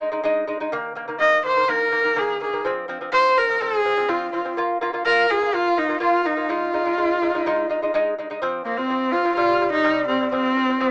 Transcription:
0.00 D#4
0.12 G#3 D#4
0.24 G#3 D#4
0.47 G#3 D#4
0.60 G#3 D#4
0.72 D#3 A#3
0.95 D#3 A#3
1.08 D#3 A#3
1.20 D#3 A#3 D#5
1.45 D#3 A#3 C5
1.56 D#3 A#3
1.68 D#3 A#3 A#4
1.91 D#3 A#3
2.04 D#3 A#3
2.16 D#3 A#3 G#4
2.40 D#3 A#3 G#4
2.53 D#3 A#3
2.65 F3 C4
2.88 F3 C4
3.01 F3 C4
3.12 F3 C4 C5
3.37 F3 C4 A#4
3.49 F3 C4
3.61 F3 C4 G#4
3.85 F3 C4
3.97 F3 C4
4.09 F3 C4 F4
4.32 F3 C4 F4
4.44 F3 C4
4.57 A#3 F4
4.81 A#3 F4
4.93 A#3 F4
5.06 A#3 F4 A#4
5.30 A#3 F4 G#4
5.42 A#3 F4
5.53 A#3 F4
5.77 A#3 D#4 F4
5.89 A#3 F4
6.00 A#3 F4
6.25 A#3 D#4 F4
6.37 A#3 F4
6.49 G#3 D#4 F4
6.73 G#3 D#4
6.85 G#3 D#4
6.98 G#3 D#4
7.22 G#3 D#4
7.34 G#3 D#4
7.46 G#3 D#4
7.69 G#3 D#4
7.82 G#3 D#4
7.94 G#3 D#4
8.18 G#3 D#4
8.30 G#3 D#4
8.42 F3 C4
8.64 F3 A#3 C4
8.77 F3 C4
8.90 F3 C4
9.12 F3 C4 F4
9.24 F3 C4
9.36 C3 G3 F4
9.61 C3 G3
9.72 C3 G3 D#4
9.84 C3 G3
10.08 C3 G3 C4
10.20 C3 G3
10.32 F3 C4
10.56 F3 C4
10.69 F3 C4
10.80 F3 A#3 C4

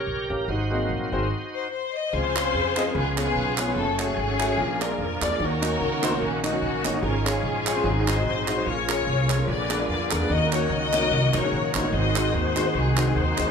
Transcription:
Already playing: G4 A#4 C#5
0.07 A#1
0.30 A1 C#4 G4 A#4 F5
0.48 G#1 G#2 D#4 F#4 C5
0.70 F#3 A#3 C4 F#4 G#4 D#5
0.89 A#1
1.12 G#1 C4 F#4 G#4 C5
1.54 C5
1.73 C5
1.95 D#5
2.13 C#2 C#3 F3 C4 C#4 F4 G#4 C5
2.36 C4 F4 G#4 C#5, clap
2.54 F2
2.76 C4 F4 G#4 D#5, clap
2.86 C4 F4 G#4 A#4
2.95 C#2 C#3 B3 F4 G#4
3.17 B3 F4 G#4 C#5, clap
3.26 B3 F4 G#4 C#5
3.35 B1
3.58 B3 F4 G#4 C#5, clap
3.68 B3 F4 G#4 C#5
3.76 F#1 F#3 A3 C#4 A4
3.99 A3 C#4 F#4 G#4 C#5, clap
4.17 G#1
4.40 A3 F#4 G#4 C#5, clap
4.48 A3 F#4 G#4 C#5
4.58 A#1 A#2 F3 A#3 D4
4.81 A#3 F4 G#4 A#4 D5, clap
4.90 A#3 F4 G#4 D5
4.98 F2 A#4
5.21 E2 A#3 F4 G#4 D5, clap
5.31 A#3 F4 G#4 D5
5.40 D#2 D#3 C#4 F#4 A#4
5.62 A#3 D#4 F#4 C#5, clap
5.80 C#2
6.02 A#3 D#4 F#4 C5, clap
6.11 A#3 D#4 F#4 C#5
6.21 A#1 A#3 C#4 F#4
6.43 A#3 C#4 D#4 F#4 D#5, clap
6.52 A#3 D#4 F#4 C#5
6.62 A#1
6.84 A1 A#3 D#4 F#4 C#5, clap
6.93 A#3 D#4 F#4 D#5
7.02 G#1 G#2 F3 G#3 C#4 F4 G#4 A#4
7.25 G#3 C#4 F4 G#4 C#5, clap
7.43 A#1
7.66 G#3 C#4 F4 C#5, clap
7.75 G#3 C#4 F4 C5
7.84 G#1 G#2 F#3 C4 D#4
8.07 G#3 D#4 F#4 C5, clap
8.16 G#3 D#4 F#4 D#5
8.25 A#1 C5
8.48 G#3 D#4 F#4 C5, clap
8.57 G#3 D#4 F#4 C5
8.65 A#1 A#2 F3 A#3 C#4 F4 G#4 C#5
8.88 G#3 C#4 F4 G#4 A#4 C#5, clap
9.07 C2
9.29 G#3 C#4 F4 C#5, clap
9.37 G#3 C#4 F4 A#4
9.47 A#1 A#2 D3 B3 F4 G#4 D5
9.69 A#3 D4 G#4 B4, clap
9.78 A#3 D4 G#4 D5
9.89 F2 D5
10.11 E2 A#3 D4 G#4 A#4 D5, clap
10.20 A#3 D4 G#4 B4
10.29 D#2 D#3 C#4 F#4 A#4 D#5
10.52 A#3 D#4 F#4 C#5, clap
10.70 C#2 F#4 A#4 D#5
10.93 A#3 D#4 F#4 C#5, clap
11.02 A#3 D#4 F#4 C#5
11.11 C2
11.34 A#1 A#3 D#4 F#4 A#4 C#5, clap
11.43 A#3 D#4 F#4 G#4
11.52 A#1
11.74 A1 A#3 D#4 F#4 C5 C#5, clap
11.84 A#3 D#4 F#4 C#5
11.92 G#1 G#2 G#3 C4 F#4 C5 D#5
12.16 G#3 D#4 F#4 C5, clap
12.34 D#2 D#4 F#4 C5
12.56 G#3 D#4 F#4 C5, clap
12.65 G#3 D#4 F#4 C5
12.74 C2 C4 D#4 G#4
12.97 G#3 D#4 F#4 C5, clap
13.06 G#3 D#4 F#4 C5
13.16 D#2 D#4 F#4 C5
13.38 D2 G#3 D#4 F#4 D#5, clap
13.47 G#3

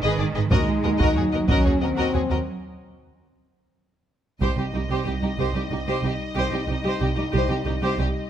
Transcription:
Already playing: D#3
0.02 G#1 G#4 B4 D#5
0.18 G#1 G#4 D5
0.35 G#1 G#4 B4 D#5
0.51 D#2 G#3 D#4 F#4 A#4 D#5, taiko
0.83 D#2 F#4 A#4 D#5
0.99 D#2 F#4 A#4 D#5, taiko
1.16 D#2 F#3 F#4 G#4 C#5
1.32 D#2 F#4 A#4 D#5
1.48 D#2 C#4 F#4 A#4 D#5, taiko
1.64 D#2 F#4 G#4 C#5
1.79 D#2 C4 F#4 A#4 D#5
1.96 D#2 F#4 A#4 D#5
2.13 D#2 F#4 G#4 C#5
2.30 D#2 F#4 A#4 D#5
4.40 C2 G3 D#4 G4 C5 D#5, taiko
4.57 C2 G4
4.73 C2 D#4 G4
4.90 C2 G4 C5
5.06 C2 G4
5.22 C2 D#4 G4
5.38 C2 G4 C5
5.54 C2 G4
5.70 C2 D#4 G4
5.87 C2 G4 C5
6.03 C2 G4
6.35 C2 G4 C5
6.51 C2 G4
6.67 C2 G4
6.71 D#4
6.83 C2 G4 C5
6.99 C2 G4
7.16 C2 D#4 G4
7.32 C2 G4 C5
7.48 C2 G4
7.65 C2 D#4 G4
7.81 C2 G4 C5
7.98 C2 G4

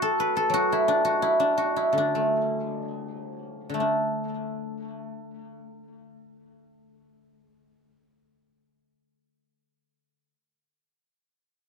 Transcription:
Already playing: F#3 D4 E4 F#4
0.02 A4
0.20 B4
0.37 A4
0.50 F#3
0.54 F#4
0.72 E4
0.88 D4
1.05 F#4
1.22 E4
1.40 D4
1.58 F#4
1.76 E4
1.93 D3
1.98 D4
2.15 A3
3.70 D3
3.74 A3
3.80 D4

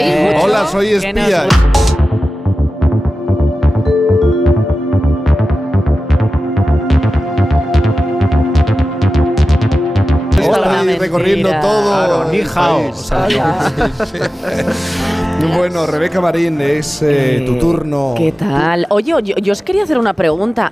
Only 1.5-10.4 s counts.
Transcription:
Already playing: C4 F4 A4
1.51 F2, kick, clap, closed hi-hat
1.64 D3
1.74 A1 E2, open hi-hat, cowbell
1.87 D2, closed hi-hat
1.98 D2 C4 F4 D5
2.11 A2
2.21 D2
2.45 G2
2.58 D2
2.81 D2
2.92 A2
3.05 D2
3.28 G2
3.39 D2
3.62 D2
3.75 A2
3.85 D2 A4
4.09 G2
4.22 D2 F4
4.32 F4
4.45 D2
4.56 A2
4.69 D2
4.92 G2
5.03 D2
5.26 D2
5.39 A2
5.49 D2
5.73 G2 F5
5.86 D2
6.09 D2
6.20 A2
6.33 D2
6.56 G2
6.67 D2
6.90 D2
7.03 A2
7.14 D2
7.37 G2
7.50 D2
7.73 D2
7.84 A2
7.97 D2
8.20 G2
8.31 D2
8.54 D2
8.67 A2
8.78 D2
9.01 G2
9.14 D2
9.37 D2
9.48 D2 D5
9.61 A2
9.71 D2
9.95 G2
10.08 D2
10.31 D2

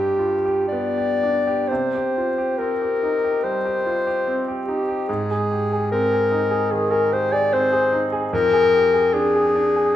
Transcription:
Already playing: G2 G4
0.19 F4
0.45 G4
0.68 D5
0.72 B3
0.97 G4
1.23 D4
1.47 G4
1.69 C3 C5
1.95 G4
2.17 F4
2.38 G4
2.58 C4 A#4
2.82 G4
3.03 D#4
3.24 G4
3.43 G3 C5
3.65 G4
3.86 F4
4.07 G4
4.27 C4
4.48 G4
4.67 D#4 G4
4.88 G4
5.08 G#2 G#4
5.31 G#4
5.52 G4
5.72 G#4
5.92 C4 A#4
6.13 G#4
6.32 D#4
6.51 G#4
6.71 D#3 G#4
6.91 G#4 A#4
7.12 G4 C5
7.32 G#4 D5
7.53 C4 C5
7.72 G#4
7.92 D#4
8.12 G#4
8.33 F2 A#4
8.53 G#4
8.74 G4
8.93 G#4
9.13 D4 G#4
9.35 G#4
9.55 D4
9.76 G#4

